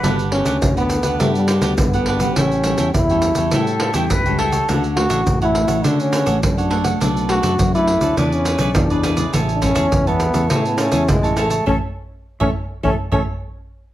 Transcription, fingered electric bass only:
X:1
M:4/4
L:1/16
Q:1/4=103
K:A
V:1 name="Fingered electric bass" clef=bass
=G,,,3 D,, D,,3 D,, =G,,3 D,, G,,,4 | A,,,3 E,, E,,3 E,, A,,3 E,, C,,4 | D,,3 A,,, A,,,3 A,,, D,3 A,,, F,,4 | B,,,3 F,, F,,3 D,, E,,3 B,,, E,,4 |
A,,,3 E,, E,,3 E,, A,,3 E,, A,,,4 | A,,, z4 A,,, z2 A,,, z A,,, z4 z |]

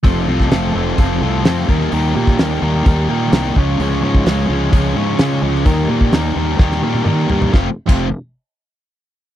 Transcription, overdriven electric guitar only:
X:1
M:4/4
L:1/16
Q:1/4=128
K:Fmix
V:1 name="Overdriven electric guitar"
[F,A,CFA]2 [F,A,CFA]2 [F,A,CFA]2 [F,A,CFA]2 [F,A,CFA]2 [F,A,CFA]2 [F,A,CFA]2 [E,G,B,GB]2 | [E,G,B,GB]2 [E,G,B,GB]2 [E,G,B,GB]2 [E,G,B,GB]2 [E,G,B,GB]2 [E,G,B,GB]2 [E,G,B,GB]2 [_D,F,_A,_DF_d]2 | [_D,F,_A,_DF_d]2 [D,F,A,DFd]2 [D,F,A,DFd]2 [D,F,A,DFd]2 [D,F,A,DFd]2 [D,F,A,DFd]2 [D,F,A,DFd]2 [D,F,A,DFd]2 | [E,G,B,GB]2 [E,G,B,GB]2 [E,G,B,GB]2 [E,G,B,GB]2 [E,G,B,GB]2 [E,G,B,GB]2 [E,G,B,GB]2 [E,G,B,GB]2 |
[F,,C,F,A,CF] z2 [F,,C,F,A,CF]2 z8 z3 |]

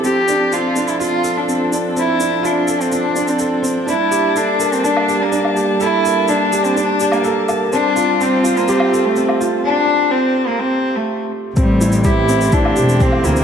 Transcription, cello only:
X:1
M:4/4
L:1/16
Q:1/4=125
K:Dm
V:1 name="Cello"
G4 F3 E F3 D2 z3 | E4 D3 C D3 C2 z3 | E4 D3 C D3 B,2 z3 | E4 D3 C D3 B,2 z3 |
D4 C3 B, C3 A,2 z3 | D4 C3 B, C3 A,2 z3 | G,4 E4 D4 C2 B,2 |]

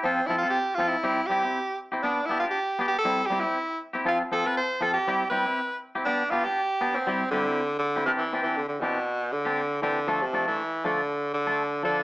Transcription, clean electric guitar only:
X:1
M:4/4
L:1/16
Q:"Swing 16ths" 1/4=120
K:C
V:1 name="Clean electric guitar"
[F,CFA] z [F,CFA] [CFA] z2 [F,CFA] z [G,CEG] z [G,CEG] [CEG] z3 [CEG] | [B,D] z [B,DG] [DG] z2 [B,DG] z [G,CE] z [G,CEG] [CEG] z3 [CEG] | [F,CFA] z [F,CF] [CFA] z2 [F,CFA] z [G,CEG] z [G,CEG] [CEG] z3 [CEG] | [B,DG] z [B,DG] [DG] z2 [B,DG] z [G,CEG] z [G,CEG] [CEG] z3 [CEG] |
[E,CDG] z [E,CDG] [CDG] z2 [E,CDG] z4 [CDG] z2 [E,CDG] z | [F,A,DA] z [F,A,DA] [A,DA] z2 [F,A,DA] z4 [A,DA] z2 [F,DA] z |]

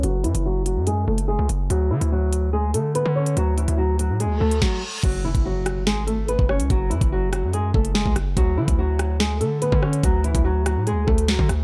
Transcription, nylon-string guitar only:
X:1
M:4/4
L:1/8
Q:1/4=144
K:F#m
V:1 name="Nylon-string guitar"
[F,F] [E,E] [F,F] [F,F] [G,G] [A,A] [G,G] z | [F,F] [E,E] [F,F]2 [G,G] [A,A] [B,B] [Cc] | [F,F] [E,E] [F,F] [F,F] [G,G] [A,A] [F,F] z | [F,F] [E,E] [F,F]2 [G,G] [A,A] [B,B] [Cc] |
[F,F] [E,E] [F,F] [F,F] [G,G] [A,A] [G,G] z | [F,F] [E,E] [F,F]2 [G,G] [A,A] [B,B] [Cc] | [F,F] [E,E] [F,F] [F,F] [G,G] [A,A] [F,F] z |]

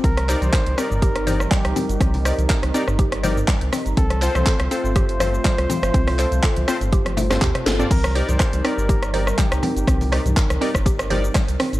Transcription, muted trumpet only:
X:1
M:4/4
L:1/16
Q:"Swing 16ths" 1/4=122
K:Cdor
V:1 name="Muted trumpet"
B3 c3 B6 G3 G- | G3 z12 z | A3 c3 c8- c2- | c12 z4 |
B3 c3 B4 B2 G3 G- | G3 z12 z |]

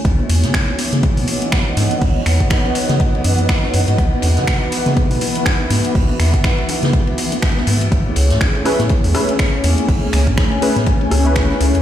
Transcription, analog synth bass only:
X:1
M:4/4
L:1/16
Q:"Swing 16ths" 1/4=122
K:C#m
V:1 name="Analog synth bass" clef=bass
C,, z E,, C, z3 C,2 B,, z4 G,, z | C,, z E,, C, z3 C,2 z F,,3 z F,, G,, | C,, z E,, C, z3 C,2 B,, z4 G,, z | C,, z E,, C, z3 C,2 z4 z G,,2 |
A,,, z C,, A,, z3 A,,2 E,, z4 E,, z | A,,, z C,, A,, z3 A,,2 z C,,3 z C,, E,, |]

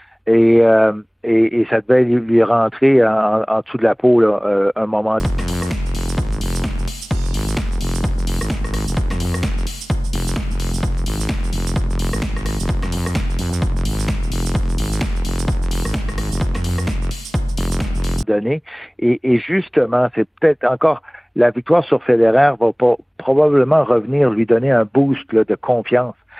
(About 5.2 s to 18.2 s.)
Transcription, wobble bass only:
X:1
M:4/4
L:1/16
Q:"Swing 16ths" 1/4=129
K:Fm
V:1 name="Wobble bass" clef=bass
F,,, F,,3 F,,,2 F,,,2 A,,,2 F,,,3 F,,, z2 | F,,,2 A,,,2 F,,,2 F,,,2 F,,,3 A,,, A,,,3 F,,,- | F,,, F,,3 F,,,2 z4 F,,,3 F,,,3 | F,,,2 A,,,2 F,,,2 F,,,2 F,,,3 A,,, A,,,3 F,,,- |
F,,, F,,3 F,,,2 F,,2 F,,,2 A,,,4 F,,,2 | F,,,2 A,,,2 F,,,2 F,,,2 F,,,3 A,,, A,,,3 F,,,- | F,,, F,,3 F,,,2 z4 F,,,3 F,,,3 |]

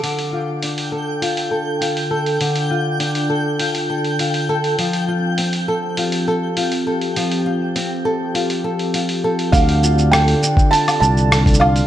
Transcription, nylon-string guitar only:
X:1
M:4/4
L:1/8
Q:1/4=101
K:Dm
V:1 name="Nylon-string guitar"
D, F D A F A F A | D, F D A F A F A | F, F C A F A F A | F, F C A F A F A |
D, F A D F D A F |]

